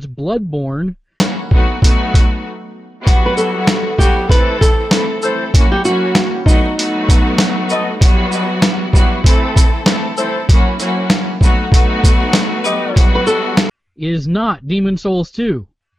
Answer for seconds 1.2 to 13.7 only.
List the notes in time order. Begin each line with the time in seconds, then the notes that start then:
Already playing: F#3 A#3 C#4 E4 F#4
1.20 snare, closed hi-hat
1.51 F#3 A3 B3 D#4 F#4, kick
1.81 F#3 A3 B3 D#4 F#4, kick, closed hi-hat
2.14 kick, closed hi-hat
3.04 F#3 G3 B3 E4 F#4, kick, closed hi-hat
3.26 B4
3.37 A4, shaker
3.67 snare, closed hi-hat
3.98 F#3 G3 B3 E4 F#4 G4, kick, shaker
4.28 E3 A3 C4 E4 A4 B4, kick, closed hi-hat
4.61 A4, kick, closed hi-hat, shaker
4.91 E3 A3 C4 E4 A4, snare, closed hi-hat
5.22 E3 A3 C4 E4 A4 C5, shaker
5.53 F#3 A#3 C#4 E4 F#4, kick, closed hi-hat
5.72 G4
5.84 F#3 A#3 C#4 E4 F#4, shaker
6.15 snare, closed hi-hat
6.46 F#3 A3 B3 D#4 F#4, kick, shaker
6.76 F#3 A3 B3 D#4 F#4, closed hi-hat
7.09 kick, closed hi-hat, shaker
7.38 snare, closed hi-hat
7.69 A4 B4 D#5, shaker
7.99 F#3 G3 B3 E4 F#4, kick, closed hi-hat
8.32 shaker
8.62 snare, closed hi-hat
8.92 F#3 G3 B3 E4 F#4, kick, shaker
9.23 E3 A3 C4 E4 A4, kick, closed hi-hat
9.56 kick, closed hi-hat, shaker
9.86 E3 A3 C4 E4 A4, snare, closed hi-hat
10.17 E3 A3 C4 E4 A4 C5, shaker
10.49 F#3 A#3 C#4 E4 F#4, kick, closed hi-hat
10.79 F#3 A#3 C#4 E4 F#4, closed hi-hat, shaker
11.10 snare, closed hi-hat
11.41 F#3 A3 B3 D#4 F#4, kick, shaker
11.71 F#3 A3 B3 D#4 F#4, kick, closed hi-hat
12.04 kick, closed hi-hat, shaker
12.33 snare, closed hi-hat
12.64 G4 B4 D#5, shaker
12.94 F#3 G3 B3 E4 F#4, kick, closed hi-hat
13.15 B4
13.27 A4, shaker
13.57 snare, closed hi-hat